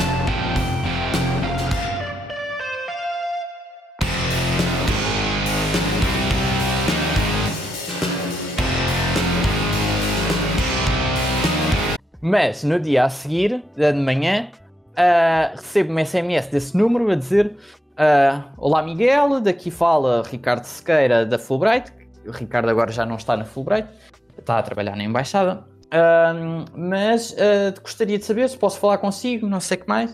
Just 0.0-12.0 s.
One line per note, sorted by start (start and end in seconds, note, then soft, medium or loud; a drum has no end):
0.00 0.26 F1 medium
0.00 0.24 F2 medium
0.00 0.24 C3 medium
0.00 0.26 A5 medium
0.27 0.55 A#1 medium
0.27 0.54 F2 medium
0.27 0.54 C3 medium
0.27 0.55 F3 medium
0.27 1.47 G5 medium
0.27 kick medium
0.56 0.82 F2 medium
0.56 0.84 F2 medium
0.56 0.82 C3 medium
0.56 kick medium
0.56 open hi-hat soft
0.84 1.12 F1 medium
0.84 1.11 F2 loud
0.84 1.12 C3 medium
0.84 1.12 F3 loud
1.13 1.41 F1 medium
1.13 1.39 F2 medium
1.13 1.40 C3 medium
1.13 snare loud
1.13 open hi-hat soft
1.41 1.69 F1 medium
1.41 1.68 F2 medium
1.41 1.68 C3 medium
1.41 1.70 F5 medium
1.57 snare soft
1.71 2.00 F5 loud
1.71 kick loud
1.71 crash medium
2.01 2.08 D5 medium
2.30 2.59 D5 medium
2.59 2.88 C5 medium
2.88 3.41 F5 medium
4.01 4.83 F1 loud
4.01 4.87 F2 medium
4.01 4.87 C3 loud
4.01 4.87 F3 medium
4.01 kick loud
4.01 crash loud
4.30 open hi-hat medium
4.59 snare loud
4.59 open hi-hat medium
4.74 snare soft
4.88 5.98 G#1 loud
4.88 6.01 G#2 medium
4.88 6.01 D#3 medium
4.88 6.02 G#3 loud
4.88 kick loud
4.88 crash loud
5.46 open hi-hat medium
5.74 snare loud
5.74 open hi-hat medium
6.02 6.84 C2 loud
6.02 6.87 C3 loud
6.02 6.87 G3 loud
6.02 6.87 C4 loud
6.02 kick loud
6.02 open hi-hat medium
6.31 kick loud
6.31 open hi-hat medium
6.59 open hi-hat medium
6.87 7.14 D#2 loud
6.87 7.15 D#3 medium
6.87 7.16 A#3 medium
6.87 7.16 D#4 loud
6.87 snare loud
6.87 open hi-hat medium
7.16 7.43 G#1 loud
7.16 7.44 G#2 medium
7.16 7.44 D#3 medium
7.16 7.44 G#3 medium
7.16 kick loud
7.16 open hi-hat medium
7.45 open hi-hat medium
7.74 open hi-hat medium
7.88 snare soft
8.02 snare loud
8.02 open hi-hat medium
8.30 open hi-hat medium
8.58 9.40 F1 loud
8.58 9.43 F2 medium
8.58 9.44 C3 loud
8.58 9.44 F3 loud
8.58 kick loud
8.58 crash loud
8.88 open hi-hat medium
9.16 snare loud
9.16 open hi-hat medium
9.44 10.54 G#1 loud
9.44 10.57 G#2 medium
9.44 10.57 D#3 loud
9.44 10.57 G#3 loud
9.44 kick loud
9.44 open hi-hat medium
9.72 open hi-hat medium
10.01 open hi-hat medium
10.16 snare soft
10.30 snare loud
10.30 open hi-hat medium
10.57 11.40 C2 loud
10.57 11.42 C3 loud
10.57 11.43 G3 loud
10.57 11.43 C4 loud
10.57 kick loud
10.57 crash loud
10.87 kick loud
11.15 open hi-hat medium
11.43 11.70 D#2 loud
11.43 11.71 D#3 medium
11.43 11.71 A#3 medium
11.43 11.71 D#4 loud
11.43 snare loud
11.43 open hi-hat medium
11.72 11.97 G#1 loud
11.72 11.97 G#2 medium
11.72 11.97 D#3 loud
11.72 11.97 G#3 loud
11.72 kick loud
11.72 open hi-hat medium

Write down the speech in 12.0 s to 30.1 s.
Mas no dia a seguir, de manhã, uh, recebo um SMS desse número a dizer: uh, Olá Miguel, daqui fala Ricardo Sequeira da Fulbright. O Ricardo agora já não está na Fulbright, está a trabalhar na embaixada. Uh, mas uh, gostaria de saber se posso falar consigo, não sei o que mais.